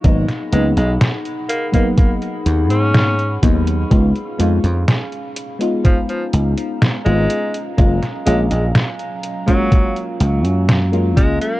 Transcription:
Already playing: D#4
0.04 G#1 F#3 A#3 B3 D#4 G#4 F#5 B5, kick, closed hi-hat
0.28 snare, closed hi-hat
0.52 C#2 F#3 G#3 A#3 B3 D#4, closed hi-hat
0.77 B1 G#3, closed hi-hat
1.01 snare, closed hi-hat
1.25 closed hi-hat
1.49 A#3, closed hi-hat
1.72 F#3 A#3 B3 D#4, kick, closed hi-hat
1.98 A#3, kick, closed hi-hat
2.22 closed hi-hat
2.46 D#2, closed hi-hat
2.70 G#2 C#4, closed hi-hat
2.94 snare, closed hi-hat
3.19 closed hi-hat
3.42 D#2 F#3 A#3 B3 D#4, kick, closed hi-hat
3.67 closed hi-hat
3.90 C#2 G#3 B3 C#4 D#4 F4 F5, kick, closed hi-hat
4.16 closed hi-hat
4.38 F2 G#3 B3 D#4 F4, closed hi-hat
4.64 F2, closed hi-hat
4.88 snare, closed hi-hat
5.12 closed hi-hat
5.36 closed hi-hat
5.59 G#3 B3 D#4 F4, closed hi-hat
5.85 F3 A#5, kick, closed hi-hat
6.09 F3, closed hi-hat
6.33 C#2, closed hi-hat
6.57 closed hi-hat
6.82 snare, closed hi-hat
7.05 G#1 G#3 B3 D#4 F4, closed hi-hat
7.30 closed hi-hat
7.54 closed hi-hat
7.77 F#1 F#3 G#3 A#3 C#4 F4, kick, closed hi-hat
8.03 snare, closed hi-hat
8.26 A#1 G#3 A#3 C#4 F4, closed hi-hat
8.51 A#1 G#3, closed hi-hat
8.75 snare, closed hi-hat
8.99 closed hi-hat
9.23 closed hi-hat
9.46 F#3 G#3 A#3 C#4 F4, kick, closed hi-hat
9.72 kick, closed hi-hat
9.96 closed hi-hat
10.20 C#2, closed hi-hat
10.45 F#2, closed hi-hat
10.69 snare, closed hi-hat
10.92 G#3 A#3 C#4 F4, closed hi-hat
11.17 C#2 G#3, kick, closed hi-hat
11.41 A#3, closed hi-hat

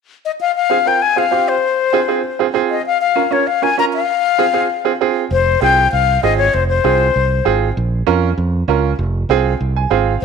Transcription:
0.25 D#5
0.41 F5
0.56 F5
0.70 C4 F4 G#4
0.86 C4 F4 A#4 G5
1.02 G#5
1.16 C4 F4 G#4 F5
1.31 C4 F4 G4
1.48 C5
1.93 C4 F4 G#4
2.08 C4 F4 G#4
2.39 C4 F4 G#4
2.54 C4 F4 G#4
2.70 D#5
2.86 F5
3.01 F5
3.16 C#4 F4 A#4
3.31 C#4 F4 A#4 C#5
3.47 F5
3.62 C#4 F4 A#4 G#5
3.78 C#4 F4 A#4 A#5
3.94 F5
4.38 C4 F4 G#4
4.53 C4 F4 G#4
4.85 C4 F4 G#4
5.01 C4 F4 G#4
5.31 F1 C5
5.61 C2 C4 F4 G#4 G5
5.92 C2 F5
6.23 G#1 C4 F4 G#4 D#5
6.38 C#5
6.54 F1 C5
6.68 C5
6.84 C2 C4 F4 G#4
7.16 C2
7.45 G#1 C4 F4 G#4
7.77 A#1
8.07 F2 C#4 F4 A#4
8.38 F2
8.68 C#2 C#4 F4 A#4
8.99 F1
9.29 C2 C4 F4 G#4
9.61 C2
9.76 G#5
9.91 G#1 C4 F4 G#4 F5

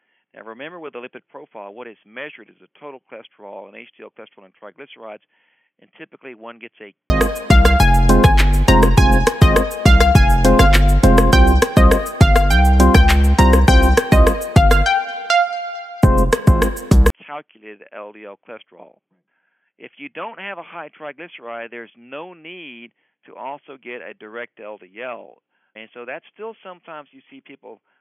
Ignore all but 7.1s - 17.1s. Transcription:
Already playing: G#3 C4 F4 C5
7.21 cross-stick, shaker
7.36 shaker
7.50 C2 F5, kick, closed hi-hat, shaker
7.65 F5, cross-stick, shaker
7.80 F1 G#5, shaker
7.94 shaker
8.09 G#3 C4 F4 C5, closed hi-hat, shaker
8.24 G1 G#5, kick, cross-stick, shaker
8.39 clap, shaker
8.54 shaker
8.68 F1 G#3 C4 F4 C5 A#5, closed hi-hat, shaker
8.83 cross-stick, shaker
8.97 F1 G#3 C4 F4 C5 G#5, kick, shaker
9.12 shaker
9.27 cross-stick, closed hi-hat, shaker
9.41 G#1 G#3 C4 F4 C5 D#5, kick, shaker
9.56 cross-stick, shaker
9.71 shaker
9.85 C2 F5, kick, closed hi-hat, shaker
10.00 F5, cross-stick, shaker
10.15 F1 G#5, kick, shaker
10.30 shaker
10.44 G#3 C4 F4 C5, closed hi-hat, shaker
10.59 G1 F5, cross-stick, shaker
10.74 clap, shaker
10.89 shaker
11.03 F1 G#3 C4 F4 C5, closed hi-hat, shaker
11.18 cross-stick, shaker
11.32 C2 G3 C4 F4 C5 G5, kick, shaker
11.47 shaker
11.62 cross-stick, closed hi-hat, shaker
11.77 C2 G3 C4 F4 C5 D#5, kick, shaker
11.91 cross-stick, shaker
12.06 shaker
12.21 G1 F5, kick, closed hi-hat, shaker
12.36 F5, cross-stick, shaker
12.50 C2 G5, shaker
12.65 shaker
12.79 G3 C4 F4 C5, closed hi-hat, shaker
12.94 C#2 G5, kick, cross-stick, shaker
13.09 clap, shaker
13.24 shaker
13.38 C2 G3 C4 F4 C5 A#5, closed hi-hat, shaker
13.53 cross-stick, shaker
13.68 C2 G3 C4 F4 C5 G5, kick, shaker
13.83 shaker
13.97 cross-stick, closed hi-hat, shaker
14.12 C2 G3 C4 F4 C5 D#5, kick, shaker
14.27 cross-stick, shaker
14.41 shaker
14.56 G1 F5, kick, closed hi-hat, shaker
14.71 F5, cross-stick, shaker
14.86 G5
15.30 F5
16.03 F1 G#3 C4 F4 C5, kick, shaker
16.18 shaker
16.33 cross-stick, closed hi-hat, shaker
16.47 G#1 G#3 C4 F4 C5, kick, shaker
16.62 cross-stick, shaker
16.77 shaker
16.91 C2, kick, closed hi-hat, shaker
17.06 cross-stick, shaker

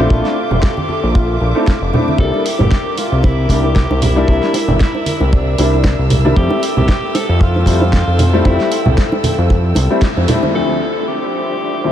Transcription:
Already playing: F4 A4 E5 C6 D6
0.10 A#1 A3 C4 D4 E4, kick
0.25 snare
0.51 F1, low conga
0.61 G4, kick, snare
0.77 high conga
0.89 high conga
1.03 A#1
1.14 F4, kick
1.41 A#1
1.55 A3 C4 D4 E4
1.67 kick, snare
1.82 F1
1.93 A3 C4 D4 E4, low conga
2.08 high conga
2.18 C2 G3 A#3 D4 E4 A4 A#4, kick
2.34 high bongo
2.46 G4, open hi-hat
2.59 G1, high bongo, low conga
2.71 kick, snare
2.98 F4, open hi-hat, high bongo
3.12 C2
3.23 E4, kick, high bongo
3.49 C2 G3 A#3 D4 E4 G4, kick, open hi-hat
3.64 high bongo
3.76 kick, snare
3.90 C2, high bongo
4.02 E4, open hi-hat, low conga
4.16 G3 A#3 D4 E4
4.28 C2 G3 A#3 D4 E4 E6, kick, high bongo
4.43 snare
4.54 open hi-hat, high bongo
4.68 G1, low conga
4.80 E4, kick, snare
4.95 high bongo
5.06 open hi-hat, high conga
5.20 C2, high bongo
5.32 D4, kick
5.58 C2 G3 A#3 D4 E4, open hi-hat, high bongo
5.84 kick, snare, high bongo
5.99 C2
6.10 open hi-hat, low conga
6.25 G3 A#3 D4 E4, high bongo, high conga
6.36 F2 G3 A3 C4 E4 G4 A4 G5, kick
6.50 high bongo
6.63 open hi-hat
6.77 C2 G4, low conga
6.88 kick, snare, high bongo
7.15 A4, open hi-hat, high bongo
7.29 F2
7.40 F4, kick
7.56 high bongo
7.66 F2 G3 A3 C4 E4, kick, open hi-hat
7.82 high bongo
7.93 kick, snare
8.07 F2
8.18 open hi-hat, high bongo, low conga
8.33 G3 A3 C4 E4
8.44 F2 G3 A3 C4 E4, kick, high bongo
8.60 snare
8.72 open hi-hat
8.86 C2, high bongo, low conga
8.98 kick, snare
9.12 high bongo
9.23 open hi-hat, high conga, low conga
9.38 F2
9.50 kick, high bongo
9.75 C2, open hi-hat, high bongo
9.90 G3 A3 C4 E4
10.02 kick, snare
10.17 F2, high bongo
10.28 G3 A3 C4 E4, open hi-hat, low conga
10.43 high bongo, high conga
10.54 D2 F3 A3 C4 D4 E4 A4 C5 E5
11.08 G4
11.84 D2 F3 A3 C4 E4

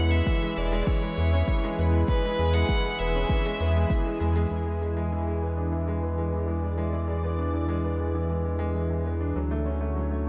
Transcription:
Already playing: E2 E3 G#3 B3 C#4 E4 F#5
0.11 G#3 E5
0.26 E3 B4, kick, shaker
0.31 G#4
0.42 G#3
0.56 E1 G#3 D5, shaker
0.71 G#3, shaker
0.86 E3 C#5, kick, shaker
1.03 G#3
1.17 E2 B3, shaker
1.34 C#4
1.48 E3, kick, shaker
1.64 G#3
1.78 E2 B3, shaker
1.94 G#3
2.08 E3 B4, kick, shaker
2.24 G#3
2.39 E2 G#3, shaker
2.53 G#3 F#5, shaker
2.69 E3, kick, shaker
2.85 G#3
2.99 E1 B3 E5, shaker
3.15 C#4, shaker
3.30 E3, kick, shaker
3.46 G#3
3.60 E2 B3, shaker
3.76 G#3
3.90 E3, kick, shaker
4.06 G#3
4.20 E2 G#3, shaker
4.36 G#3
4.51 E2 E3
4.67 G#3
4.81 G#3
4.97 G#3
5.12 E3
5.27 G#3
5.42 B3
5.57 D4
5.72 E3
5.88 G#3
6.03 B3
6.14 D5
6.18 G#3
6.33 E3
6.48 G#3
6.63 G#3
6.78 G#3
6.93 E3
7.08 G#3
7.23 B3
7.39 D4
7.54 E3
7.69 G#3
7.84 B3
8.00 G#3
8.15 E3
8.30 G#3
8.45 G#3
8.59 G#3
8.75 E3
8.90 G#3
9.06 B3
9.21 D4
9.36 D2 D3 F#3
9.51 A3
9.63 C#4 F#4
9.78 A3 C#5
9.96 F#3
10.11 A3

